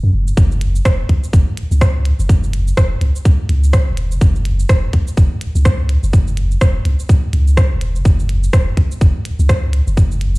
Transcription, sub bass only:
0.03 F#2
0.13 F#1
0.37 F#1
0.85 E1
1.09 C#2
1.33 F#1
1.71 C#2
2.19 F#1
2.29 F#1
2.77 E1
3.01 C#2
3.49 C#2
3.87 E1
4.11 F#1
4.21 F#1
4.69 E1
4.93 C#2
5.17 F#1
5.55 C#2
6.03 F#1
6.13 F#1
6.61 E1
6.85 C#2
7.33 C#2
7.71 E1
7.95 F#1
8.05 F#1
8.53 E1
8.77 C#2
9.01 F#1
9.39 C#2
9.87 F#1
9.97 F#1

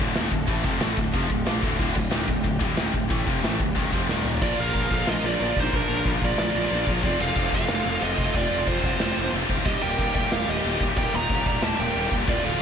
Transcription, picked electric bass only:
0.00 D1
0.16 D#1
0.31 D1
0.48 A1
0.64 F1
0.81 A1
0.97 D1
1.14 F1
1.30 D1
1.46 A#1
1.62 D1
1.79 D1
1.95 D1
2.11 D#1
2.28 D1
2.44 D1
2.60 D1
2.78 D#1
2.93 D1
3.10 A1
3.27 F1
3.43 A1
3.60 D1
3.76 D#1
3.93 F1
4.09 D#1
4.41 A#1
4.59 A#1
4.75 A#1
4.91 A#1
5.08 A#1
5.23 A#1
5.40 A#1
5.56 A#1
5.73 A#1
5.89 A#1
6.05 A#1
6.22 A#1
6.38 A#1
6.54 A#1
6.71 A#1
6.87 A#1
7.03 F1
7.20 F1
7.36 F1
7.52 F1
7.68 F1
7.85 F1
8.02 F1
8.18 F1
8.34 F1
8.50 F1
8.67 F1
8.83 F1
9.01 F1
9.17 F1
9.33 F1
9.49 D1
9.65 D#1
9.83 D#1
9.98 D#1
10.15 D#1
10.32 D#1
10.48 D#1
10.64 D#1
10.80 D#1
10.97 D#1
11.14 D#1
11.30 D#1
11.46 D#1
11.62 D#1
11.78 D#1
11.95 D#1
12.11 D#1
12.27 D1
12.44 D1

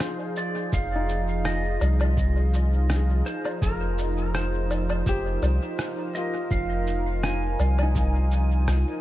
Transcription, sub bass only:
0.73 F1
1.81 C2
3.62 F1
5.06 F1
5.42 C2
6.51 F1
7.59 C2
8.68 C2

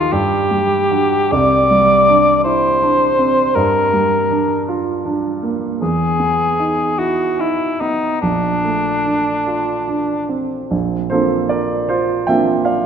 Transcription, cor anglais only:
Already playing: F4
0.13 G4
1.32 D5
2.44 C5
3.56 A#4
5.81 G#4
6.99 F#4
7.40 E4
7.81 D#4
8.22 D4

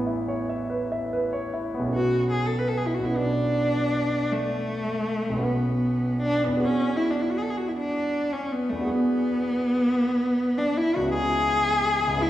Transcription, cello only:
1.95 F#4
2.31 G#4
2.47 A4
2.59 B4
2.68 A4
2.77 G#4
2.87 E4
2.95 F#4
3.05 E4
3.17 D4
4.32 A3
5.45 B3
6.22 D4
6.44 B3
6.65 C#4
6.97 E4
7.11 D4
7.22 E4
7.31 F#4
7.38 G#4
7.43 A4
7.50 G#4
7.57 F#4
7.68 E4
7.77 D4
8.33 C#4
8.53 B3
8.70 A3
8.90 B3
10.58 D4
10.78 E4
10.96 F#4
11.14 G#4
12.23 E4

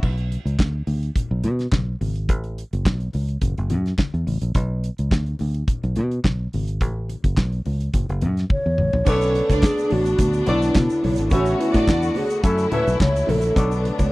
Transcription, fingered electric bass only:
0.03 B1
0.45 C#2
0.59 D2
0.87 D2
1.31 B1
1.44 B2
1.72 B1
2.01 G#1
2.29 A1
2.73 F#1
2.86 B1
3.15 C#2
3.42 F#1
3.58 F#1
3.70 F#2
4.14 E2
4.27 A1
4.42 A#1
4.55 B1
4.99 C#2
5.12 D2
5.41 D2
5.84 B1
5.97 B2
6.24 B1
6.54 G#1
6.81 A1
7.24 F#1
7.37 B1
7.66 C#2
7.94 F#1
8.09 F#1
8.22 F#2
8.66 E2
8.79 A1
8.94 A#1
9.07 B1
9.50 C#2
9.92 A1
10.19 D2
10.48 B1
10.75 B2
11.04 B1
11.19 G#1
11.31 A1
11.74 A2
11.88 E2
12.44 F#2
12.87 B1
13.00 C#2
13.29 A#1
13.56 B1
13.99 C#2

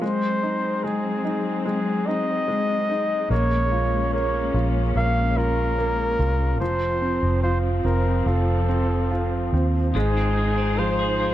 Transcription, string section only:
0.02 F#3 G#3 C4
3.32 A#3 C#4
6.60 F3 C4
9.94 G#3 D#4 F4 C5

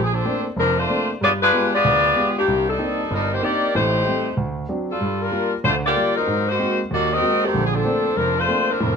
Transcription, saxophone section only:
0.04 G#4
0.13 F3 C4 D4 A4
0.58 F3 C4 D4 A#4
0.78 A3 D4 F4 C5
1.22 B3 F4 G#4 D5
1.42 G#3 D4 F4 B4
1.74 B3 F4 G#4 D5
2.38 D#3 A#3 D4 G4
2.69 G3 D4 D#4 A4
3.13 G3 D4 D#4 A#4
3.32 A#3 D#4 G4 C5
3.43 A#3 D#4 G4 D5
3.75 A3 D#4 G4 C5
4.91 G3 D4 F4 A4
5.21 G3 D4 F4 A#4
5.65 A3 D4 F4 C5
5.85 A#3 F4 G4 D5
6.16 F#3 C4 D#4 A#4
6.48 A#3 D#4 F#4 C5
6.93 A#3 D#4 F#4 D5
7.12 C4 F#4 A#4 D#5
7.45 D#3 A3 C4 G4
7.66 G#4
7.74 F3 C4 D4 A4
8.17 F3 C4 D4 A#4
8.38 A3 D4 F4 C5
8.70 F3 C4 D4 A#4

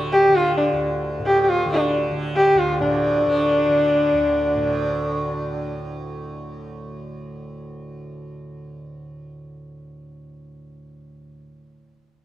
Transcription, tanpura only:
Already playing: D2 A2 D3
0.28 D3
0.73 D2
1.19 A2
1.65 D3
2.10 D3
2.55 D2
2.80 A2
3.25 D3
3.69 D3
4.14 D2
4.55 A2

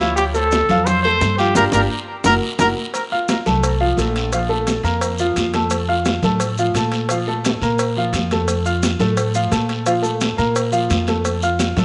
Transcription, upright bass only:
Already playing: D2
0.69 F2
1.21 G2
1.55 G1
1.73 G1
2.25 F#1
2.59 F#1
3.46 C2
3.97 A#1
4.83 F2
5.36 F2
6.22 A2
6.74 A#2
7.61 A#2
8.13 F2
8.99 A2
9.51 A#2
10.38 A#2
10.90 F2
11.76 A2

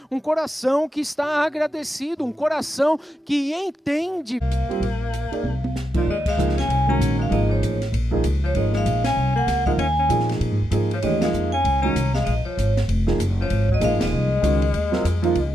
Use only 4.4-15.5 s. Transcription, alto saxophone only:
Already playing: A#3
5.96 F3
6.10 G#3
6.27 G#3
6.57 C#4
6.89 C#4
7.19 G#3
7.29 G#3
7.49 F3
8.44 F3
8.56 G#3
8.74 G#3
9.04 C#4
9.35 A#3
9.66 G#3
9.78 C#4
9.99 C#4
10.93 F3
11.05 G#3
11.23 G#3
11.54 C#4
11.82 C#4
12.15 G#3
12.26 G#3
12.45 F3
13.41 F3
13.71 F#3
13.83 G#3
14.02 G#3

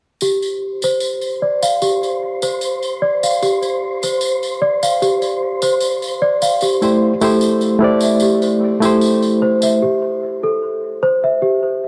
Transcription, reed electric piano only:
6.82 A3 E4 G4 C5
7.21 A3 E4 G4 C5
7.79 A3 E4 G4
7.84 D5
8.80 A3 E4 G4
8.85 C5

